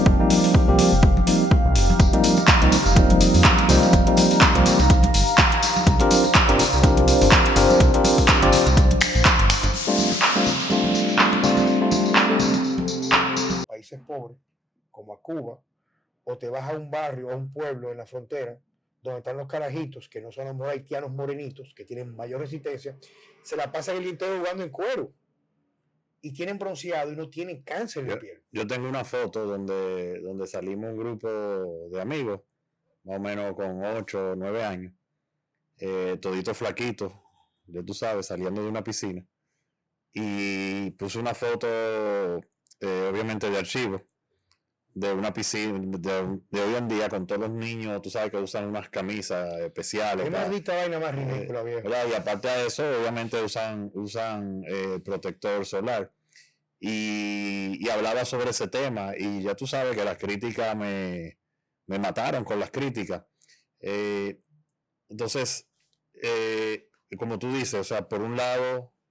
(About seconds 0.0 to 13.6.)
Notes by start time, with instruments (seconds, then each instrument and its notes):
Already playing: tine electric piano F3 G3 A#3 C4 D#4, ambient pad C4 G4 F5
0.06 analog synth bass F1, ambient pad D#4, kick
0.19 tine electric piano F3 G3 A#3 C4 D#4
0.30 open hi-hat, high conga
0.44 open hi-hat
0.54 kick
0.68 analog synth bass C2, tine electric piano F3 G3 A#3 C4 G4
0.79 open hi-hat, high conga, low conga
0.92 analog synth bass F1
1.03 kick
1.17 high conga
1.26 tine electric piano F3 G3 A#3 C4 D#4, open hi-hat
1.51 kick, high conga
1.65 analog synth bass C2
1.75 analog synth bass F1, open hi-hat
1.90 high conga
2.00 analog synth bass F1, ambient pad A#5, kick, closed hi-hat, tambourine, muted conga
2.13 tine electric piano F3 G3 A#3 C4 D#4, closed hi-hat
2.24 open hi-hat, tambourine, high conga
2.37 tambourine, muted conga
2.48 kick, clap, closed hi-hat, tambourine
2.61 analog synth bass C2, tine electric piano F3 G3 A#3 C4 D#4, closed hi-hat, muted conga
2.72 open hi-hat, tambourine, high conga, low conga
2.86 analog synth bass F1, tambourine
2.95 tine electric piano F3 G3 A#3 C4 D#4, kick, closed hi-hat, tambourine, muted conga
3.10 closed hi-hat, high conga
3.21 open hi-hat, tambourine, muted conga
3.34 analog synth bass F2, open hi-hat, tambourine
3.44 kick, clap, closed hi-hat, high conga
3.59 closed hi-hat, muted conga
3.69 analog synth bass C2, tine electric piano F3 G3 A#3 C4 D#4, open hi-hat, tambourine, low conga
3.82 tambourine, muted conga, high conga
3.93 analog synth bass F1, kick, closed hi-hat, tambourine
4.07 tine electric piano F3 G3 A#3 C4 D#4, closed hi-hat
4.17 open hi-hat, tambourine, muted conga, high conga
4.31 open hi-hat, tambourine
4.41 kick, clap, closed hi-hat, tambourine
4.55 analog synth bass C2, tine electric piano F3 G3 A#3 C4 G4, closed hi-hat
4.65 open hi-hat, tambourine, high conga, low conga
4.79 analog synth bass C2, tambourine, muted conga
4.90 ambient pad D4, kick, closed hi-hat, tambourine
5.01 ambient pad C5, closed hi-hat, muted conga, high conga
5.14 analog synth bass G1, open hi-hat, tambourine
5.27 tambourine
5.38 kick, clap, closed hi-hat, tambourine, muted conga, high conga
5.52 closed hi-hat
5.63 open hi-hat, tambourine, muted conga
5.76 tambourine, high conga
5.86 analog synth bass C2, kick, closed hi-hat, tambourine
5.99 tine electric piano C4 D4 F4 G4 A#4, closed hi-hat, muted conga
6.10 open hi-hat, tambourine, high conga
6.24 tambourine, muted conga
6.35 kick, clap, closed hi-hat, tambourine
6.48 analog synth bass G1, tine electric piano C4 D4 F4 G4 A#4, closed hi-hat
6.59 open hi-hat, tambourine, muted conga, high conga, low conga
6.73 analog synth bass C2, tambourine
6.83 tine electric piano C4 D4 F4 G4 A#4, kick, closed hi-hat, tambourine, muted conga
6.97 closed hi-hat, high conga
7.08 open hi-hat, tambourine
7.21 analog synth bass G1, open hi-hat, tambourine, muted conga
7.32 kick, clap, closed hi-hat, high conga
7.45 closed hi-hat, muted conga
7.56 analog synth bass G1, tine electric piano C4 D4 F4 G4 A#4, open hi-hat, tambourine, low conga
7.70 tambourine, high conga
7.80 analog synth bass C2, kick, closed hi-hat, tambourine, muted conga
7.94 tine electric piano C4 D4 F4 G4 A#4, closed hi-hat
8.04 open hi-hat, tambourine, muted conga, high conga
8.18 kick, open hi-hat, tambourine
8.28 kick, clap, closed hi-hat, tambourine
8.42 analog synth bass G1, tine electric piano C4 D4 F4 G4 D5, closed hi-hat, muted conga
8.52 open hi-hat, tambourine, high conga, low conga
8.67 analog synth bass C2, closed hi-hat, tambourine, muted conga
8.77 kick, closed hi-hat, tambourine
8.91 closed hi-hat, high conga
9.01 finger snap, open hi-hat, tambourine, muted conga
9.15 analog synth bass A#1, tambourine
9.25 kick, clap, closed hi-hat, tambourine, muted conga, high conga
9.39 analog synth bass G1, closed hi-hat
9.50 finger snap, open hi-hat, tambourine
9.63 analog synth bass G1, closed hi-hat, tambourine, muted conga, high conga
9.74 analog synth pad C4 G4 A4 F5, ambient pad C4, tambourine, downlifter, muted conga
9.87 tine electric piano G3 A3 C4 D4 F4
9.98 tambourine, high conga
10.12 ambient pad G4, tambourine, muted conga
10.22 clap, tambourine
10.35 tine electric piano G3 A3 C4 D4 F4, muted conga
10.47 tambourine, high conga, low conga
10.60 tambourine
10.70 tine electric piano G3 A3 C4 D4 F4, ambient pad A5, tambourine, muted conga
10.84 high conga
10.94 tambourine, muted conga
11.08 tambourine
11.18 clap, tambourine, high conga
11.33 muted conga
11.43 tine electric piano G3 A3 C4 D4 F4, tambourine, low conga
11.57 tambourine, muted conga, high conga
11.67 tambourine
11.81 tine electric piano G3 A3 C4 D4 F4
11.91 tambourine, muted conga, high conga
12.06 tambourine
12.16 clap, tambourine, muted conga
12.29 tine electric piano G3 A3 C4 D4 A4
12.39 tambourine, high conga, low conga
12.54 tambourine, muted conga
12.64 tambourine
12.76 ambient pad G5, muted conga, high conga
12.88 tambourine
13.02 tambourine
13.12 clap, tambourine, muted conga, high conga
13.37 tambourine, muted conga
13.50 tambourine, high conga
13.61 tambourine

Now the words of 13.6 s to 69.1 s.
países pobres, como a Cuba, o te vas a un barrio, a un pueblo en la frontera, donde están los carajitos, que no son los haitianos morenitos, que tienen mayor resistencia, se la pasan el día jugando en cuero y tienen bronceado y no tienen cáncer de piel. Yo tengo una foto donde, donde salimos un grupo de amigos, más o menos con 8 o 9 años, eh, toditos flaquitos, ya tú sabes, saliendo de una piscina. Y puse una foto, eh, obviamente, de archivo, de una piscina de, hoy en día con todos los niños, tú sabes que usan unas camisas especiales. Es maldita vaina más ridícula, Y aparte de eso, obviamente usan, usan eh, protector solar. Y, hablaba sobre ese tema y ya tú sabes que las críticas me, mataron con las críticas. Eh, entonces, eh, como tú dices, o sea, por un lado,